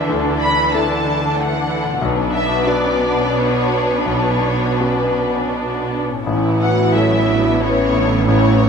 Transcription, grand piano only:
0.00 0.09 D2 soft
0.00 0.12 D4 soft
0.00 0.12 E4 soft
0.00 0.11 A4 soft
0.09 0.73 D2 soft
0.74 1.99 D4 soft
0.74 1.99 E4 soft
0.74 1.99 A4 soft
2.01 2.65 B1 soft
2.66 4.03 D4 soft
2.66 4.03 F#4 soft
2.66 4.03 B4 soft
4.05 4.78 B1 soft
4.79 6.22 C#4 soft
4.79 6.23 F#4 soft
4.79 6.23 B4 soft
6.27 6.93 A1 soft
6.95 8.24 E4 soft
6.95 8.24 A4 soft
6.95 8.25 C#5 soft
8.28 8.69 A1 soft

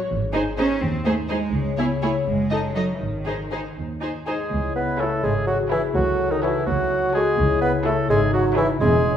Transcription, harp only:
0.00 0.12 A2 medium
0.00 0.12 C#4 soft
0.00 0.12 F#4 soft
0.00 0.12 C#5 soft
0.10 1.55 G#2 medium
0.34 1.28 G#3 soft
0.58 1.04 D#4 soft
0.82 1.55 C5 soft
1.05 1.55 D#4 soft
1.30 1.77 G#3 soft
1.54 2.28 C#3 medium
1.78 2.28 G#3 soft
2.02 2.28 E4 soft
2.02 2.28 C#5 soft
2.27 3.03 F#2 soft
2.50 3.03 A3 soft
2.75 3.51 D#4 soft
2.75 4.53 D#5 soft
3.01 4.53 G#2 soft
3.27 4.26 G#3 soft
3.53 4.01 D#4 soft
3.77 4.54 C5 soft
4.02 4.54 D#4 soft
4.27 5.46 G#3 soft
4.51 5.94 C#3 soft
4.76 5.22 E4 soft
5.00 6.41 C#4 soft
5.23 5.70 E4 soft
5.47 5.97 G#3 soft
5.95 7.37 C#3 medium
6.19 6.65 F#4 soft
6.42 7.84 C#4 soft
6.67 7.13 F#4 soft
6.90 7.40 A3 soft
7.14 7.40 F#4 soft
7.38 8.83 C#3 medium
7.62 8.08 E4 soft
7.86 9.16 C#4 soft
8.09 8.56 E4 medium
8.33 9.16 G#3 soft
8.57 9.16 E4 medium
8.81 9.16 E3 medium
9.05 9.16 C#5 soft

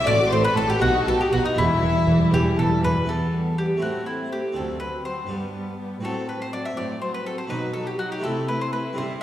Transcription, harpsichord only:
0.04 0.29 A2 medium
0.04 0.78 C4 medium
0.04 0.79 F#4 medium
0.31 0.54 A2 medium
0.56 0.79 A2 medium
0.78 1.04 B2 medium
0.78 1.52 B3 medium
0.78 1.54 D#4 medium
1.06 1.29 B2 medium
1.31 1.54 B2 medium
1.53 1.80 E2 medium
1.53 3.02 B3 medium
1.53 3.03 E4 medium
1.81 2.05 E2 medium
2.07 2.30 E2 medium
2.31 2.55 E2 medium
2.57 2.80 E2 medium
2.82 3.05 E2 medium
3.04 3.71 E2 soft
3.04 3.78 B3 soft
3.04 3.78 E4 soft
3.77 4.44 A2 soft
3.77 4.51 A3 soft
3.77 4.51 C4 soft
3.77 4.53 E4 soft
4.52 5.18 D2 soft
4.52 5.26 C4 soft
4.52 5.27 D4 soft
5.27 5.92 G2 soft
5.27 6.00 B3 soft
5.27 6.01 D4 soft
6.01 6.66 A2 soft
6.01 7.45 C4 soft
6.01 7.45 F#4 soft
6.77 7.39 A2 soft
7.47 8.12 B2 soft
7.47 8.20 B3 soft
7.47 8.20 D#4 soft
8.18 8.92 A3 soft
8.18 8.92 C4 soft
8.18 8.93 E4 soft
8.23 8.85 C3 soft
8.93 9.22 C3 soft
8.93 9.22 C4 soft
8.93 9.22 E4 soft

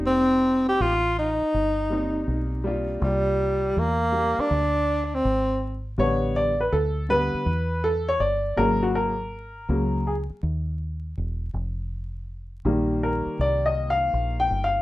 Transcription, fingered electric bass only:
0.00 0.76 F1 medium
0.80 1.38 A1 medium
1.54 2.24 G1 medium
2.28 2.98 B1 medium
3.02 3.72 C2 loud
3.77 4.35 E2 medium
4.38 muted fingered electric bass stroke soft
4.51 5.21 D2 loud
5.25 5.95 G#1 medium
5.98 6.68 A1 loud
6.72 7.31 D2 medium
7.34 muted fingered electric bass stroke soft
7.46 8.17 E2 medium
8.20 8.55 G1 medium
8.57 9.65 G#1 medium
9.69 10.27 C#2 medium
10.30 muted fingered electric bass stroke soft
10.43 11.13 D#2 medium
11.18 11.52 E1 medium
11.54 12.61 F1 medium
12.65 13.23 A#1 loud
13.26 muted fingered electric bass stroke soft
13.39 14.09 C2 medium
14.14 14.48 A#1 medium
14.50 14.82 G1 medium

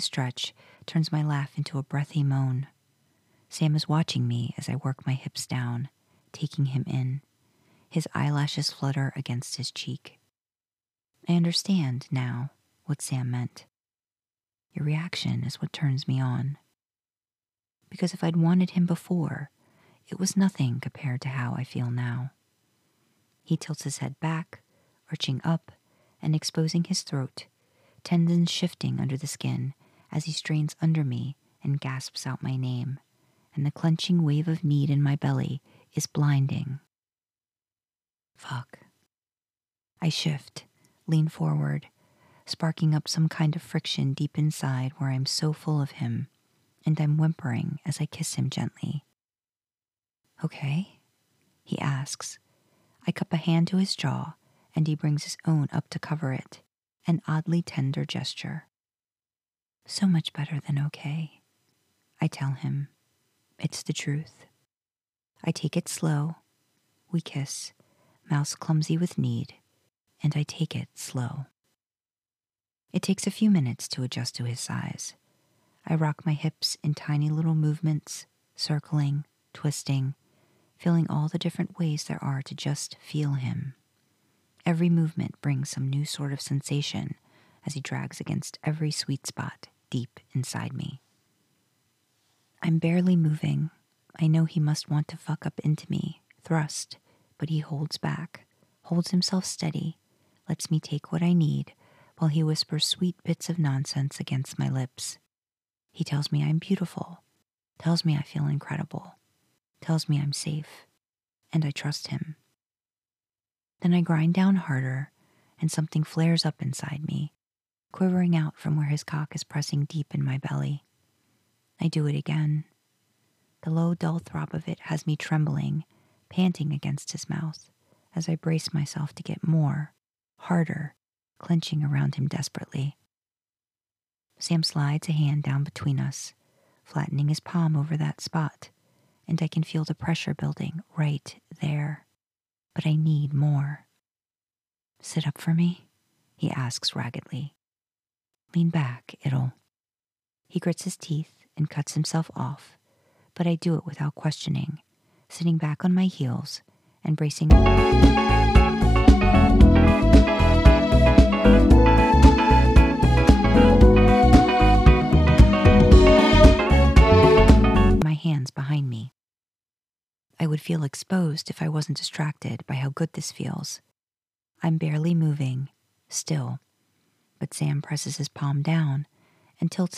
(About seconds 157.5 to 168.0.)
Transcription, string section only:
157.51 158.80 G#4 medium
157.51 158.80 G#5 medium
158.82 159.59 F#4 medium
158.82 159.59 F#5 medium
159.60 161.67 E4 medium
159.60 161.67 E5 medium
161.70 163.00 A4 medium
161.70 162.99 A5 loud
163.02 163.80 G#4 medium
163.02 163.79 G#5 medium
163.82 165.10 F#4 medium
163.82 165.10 F#5 medium
165.13 165.90 D#4 medium
165.13 165.90 D#5 medium
165.92 166.67 D#4 loud
165.92 166.67 D#5 loud
166.70 166.91 C#4 medium
166.70 166.91 C#5 medium
166.96 167.71 A3 loud
166.96 167.71 A4 loud

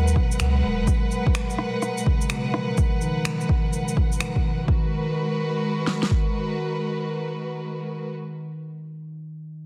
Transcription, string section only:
0.00 4.65 G#3 medium
0.00 4.64 A#4 medium
0.00 4.64 B4 medium
0.00 4.64 F#5 medium
4.69 8.10 G#3 medium
4.69 8.10 F#4 medium
4.69 8.10 A#4 medium
4.69 8.10 B4 medium

